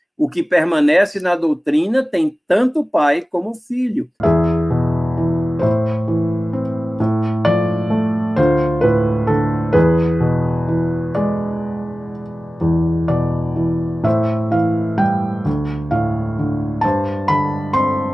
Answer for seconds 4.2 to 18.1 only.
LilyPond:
<<
  \new Staff \with { instrumentName = "Felt piano" } { \time 6/8 \key e \phrygian \tempo 4. = 43 << { e''4. c''4 r8 | r8 d''4 c''8 b'8 a'8 | b'4. d''4 r8 | r8 d''4 e''8 f''8 g''8 |
r8 f''4 a''8 b''8 c'''8 | } \\ { gis'4. e'4. | r4. f'4. | gis'4. r4. | r4. c''4. |
r4. c''4. | } >> }
  \new Staff \with { instrumentName = "Felt piano" } { \clef bass \time 6/8 \key e \phrygian e,8 b,8 e8 a,8 e8 c'8 | a,8 f8 a8 d,8 a,8 d8 | e,8 b,8 e8 gis4. | e,8 b,8 e8 a,8 e8 g8 |
d,8 a,8 d8 g,8 d8 c'8 | }
>>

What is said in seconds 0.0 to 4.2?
O que permanece na doutrina tem tanto pai como filho.